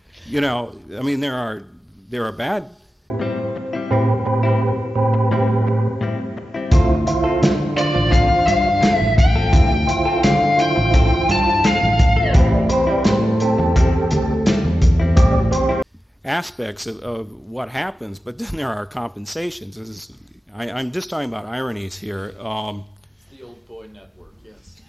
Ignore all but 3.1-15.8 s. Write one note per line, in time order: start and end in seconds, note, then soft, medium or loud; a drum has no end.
3.20 3.38 A2 medium
3.20 3.39 G3 medium
3.20 3.55 C4 medium
3.20 3.38 C4 medium
3.20 3.38 E4 medium
3.39 muted clean electric guitar stroke soft
3.56 muted clean electric guitar stroke soft
3.73 3.90 G3 soft
3.73 3.91 C4 medium
3.73 3.91 E4 medium
3.91 4.14 A2 medium
3.91 4.09 A2 medium
3.91 4.09 G3 medium
3.91 4.14 C4 medium
3.91 4.09 C4 medium
3.91 4.08 E4 medium
3.91 4.14 G4 medium
3.91 4.14 B4 medium
4.09 muted clean electric guitar stroke soft
4.25 4.72 A2 medium
4.25 4.72 C4 medium
4.25 4.72 G4 medium
4.25 4.72 B4 medium
4.25 muted clean electric guitar stroke soft
4.43 4.60 G3 soft
4.43 4.60 C4 medium
4.43 4.61 E4 medium
4.61 muted clean electric guitar stroke soft
4.95 5.88 A2 medium
4.95 5.88 C4 medium
4.95 5.88 G4 medium
4.95 5.88 B4 loud
5.14 muted clean electric guitar stroke medium
5.31 5.50 A2 medium
5.31 5.49 G3 medium
5.31 5.49 C4 medium
5.31 5.48 E4 medium
5.49 muted clean electric guitar stroke soft
5.67 muted clean electric guitar stroke soft
6.01 6.20 A2 medium
6.01 6.19 G3 medium
6.01 6.19 C4 medium
6.01 6.18 E4 medium
6.19 muted clean electric guitar stroke soft
6.37 muted clean electric guitar stroke soft
6.54 6.73 G3 soft
6.54 6.71 C4 soft
6.54 6.72 E4 soft
6.71 7.04 D2 medium
6.71 6.90 D3 medium
6.71 6.89 C4 medium
6.71 6.95 E4 medium
6.71 6.95 F4 medium
6.71 6.89 F4 medium
6.71 6.88 A4 medium
6.71 6.95 C5 medium
6.71 kick loud
6.71 closed hi-hat medium
6.89 muted clean electric guitar stroke soft
7.06 7.53 E4 medium
7.06 7.53 F4 medium
7.06 7.53 C5 medium
7.06 muted clean electric guitar stroke soft
7.06 closed hi-hat medium
7.24 7.40 C4 soft
7.24 7.41 F4 medium
7.24 7.41 A4 medium
7.41 7.92 D3 medium
7.41 muted clean electric guitar stroke soft
7.41 snare medium
7.41 closed hi-hat medium
7.76 8.69 D4 medium
7.76 8.69 F4 medium
7.76 8.69 C5 medium
7.76 8.11 D5 medium
7.76 closed hi-hat medium
7.95 8.28 A1 medium
7.95 muted clean electric guitar stroke soft
8.11 8.30 D3 medium
8.11 8.30 C4 medium
8.11 8.30 F4 medium
8.11 8.29 A4 medium
8.11 8.46 F5 medium
8.11 kick medium
8.11 closed hi-hat medium
8.30 muted clean electric guitar stroke soft
8.47 8.80 G2 medium
8.47 8.94 F5 medium
8.47 muted clean electric guitar stroke soft
8.47 closed hi-hat medium
8.81 9.00 D3 medium
8.81 9.01 C4 medium
8.81 9.00 F4 medium
8.81 8.99 A4 medium
8.81 snare loud
8.81 closed hi-hat medium
8.94 9.14 E5 medium
9.00 9.50 A1 medium
9.00 muted clean electric guitar stroke soft
9.17 10.20 G5 medium
9.17 muted clean electric guitar stroke soft
9.17 kick medium
9.17 closed hi-hat medium
9.36 9.52 C4 soft
9.36 9.52 F4 soft
9.36 9.53 A4 medium
9.52 9.86 D2 medium
9.52 9.71 D3 medium
9.52 9.72 C4 medium
9.52 9.76 E4 medium
9.52 9.76 F4 medium
9.52 9.71 F4 medium
9.52 9.76 G4 medium
9.52 9.70 A4 medium
9.52 kick loud
9.52 closed hi-hat medium
9.71 muted clean electric guitar stroke soft
9.87 10.34 E4 medium
9.87 10.34 F4 medium
9.87 10.34 C5 medium
9.87 muted clean electric guitar stroke soft
9.87 closed hi-hat medium
10.05 10.22 C4 soft
10.05 10.23 F4 medium
10.05 10.23 A4 soft
10.23 10.73 D3 medium
10.23 10.60 F5 medium
10.23 snare medium
10.23 closed hi-hat medium
10.58 11.50 E4 medium
10.58 11.51 F4 medium
10.58 11.50 C5 medium
10.58 11.31 G5 loud
10.58 closed hi-hat medium
10.76 11.10 A1 medium
10.76 muted clean electric guitar stroke soft
10.94 11.12 D3 medium
10.94 11.13 C4 medium
10.94 11.12 F4 medium
10.94 11.11 A4 medium
10.94 kick medium
10.94 closed hi-hat medium
11.13 muted clean electric guitar stroke soft
11.29 11.62 G2 medium
11.29 11.64 A5 loud
11.29 muted clean electric guitar stroke soft
11.29 closed hi-hat medium
11.64 11.83 D3 medium
11.64 11.83 C4 medium
11.64 11.82 F4 medium
11.64 11.81 A4 medium
11.64 12.33 F5 medium
11.64 snare loud
11.64 closed hi-hat medium
11.82 12.32 A1 medium
11.82 muted clean electric guitar stroke soft
11.99 muted clean electric guitar stroke soft
11.99 kick medium
11.99 closed hi-hat medium
12.17 12.34 C4 soft
12.17 12.35 F4 soft
12.17 12.35 A4 medium
12.34 12.68 A1 medium
12.34 12.53 A2 medium
12.34 12.53 G3 medium
12.34 12.58 C4 medium
12.34 12.52 C4 medium
12.34 12.51 E4 medium
12.34 12.59 G4 medium
12.34 12.59 B4 medium
12.34 12.54 E5 medium
12.34 kick loud
12.34 closed hi-hat medium
12.52 12.71 D5 medium
12.52 muted clean electric guitar stroke soft
12.69 13.16 C4 medium
12.69 13.16 G4 medium
12.69 13.16 B4 loud
12.69 12.89 C5 medium
12.69 muted clean electric guitar stroke soft
12.69 closed hi-hat medium
12.87 13.04 G3 soft
12.87 13.04 C4 medium
12.87 13.05 E4 medium
12.87 13.05 D5 medium
13.04 13.55 A2 medium
13.04 13.23 C5 medium
13.04 muted clean electric guitar stroke soft
13.04 snare loud
13.04 closed hi-hat medium
13.23 13.40 A4 medium
13.40 14.33 C4 medium
13.40 14.34 G4 medium
13.40 13.59 G4 medium
13.40 14.34 A4 loud
13.40 closed hi-hat medium
13.58 13.92 E2 medium
13.58 13.77 A4 medium
13.58 muted clean electric guitar stroke soft
13.76 13.94 A2 medium
13.76 13.95 G3 medium
13.76 13.94 C4 medium
13.76 13.94 E4 medium
13.76 14.11 G4 medium
13.76 kick medium
13.76 closed hi-hat medium
13.95 muted clean electric guitar stroke soft
14.11 14.44 D2 medium
14.11 15.82 A4 medium
14.11 muted clean electric guitar stroke soft
14.11 closed hi-hat medium
14.46 14.65 A2 medium
14.46 14.65 G3 medium
14.46 14.64 C4 medium
14.46 14.63 E4 medium
14.46 snare loud
14.46 closed hi-hat medium
14.64 15.13 E2 medium
14.64 muted clean electric guitar stroke medium
14.82 muted clean electric guitar stroke soft
14.82 kick medium
14.82 closed hi-hat medium
15.00 15.16 G3 soft
15.00 15.16 C4 medium
15.00 15.17 E4 medium
15.16 15.50 A1 medium
15.16 15.35 A2 medium
15.16 15.35 G3 medium
15.16 15.40 C4 medium
15.16 15.34 C4 medium
15.16 15.33 E4 medium
15.16 15.40 G4 medium
15.16 15.40 D5 medium
15.16 kick loud
15.16 closed hi-hat medium
15.35 muted clean electric guitar stroke medium
15.51 15.82 C4 medium
15.51 15.82 G4 medium
15.51 15.82 C5 loud
15.51 muted clean electric guitar stroke soft
15.51 closed hi-hat medium
15.69 15.82 G3 medium
15.69 15.82 C4 medium
15.69 15.82 E4 medium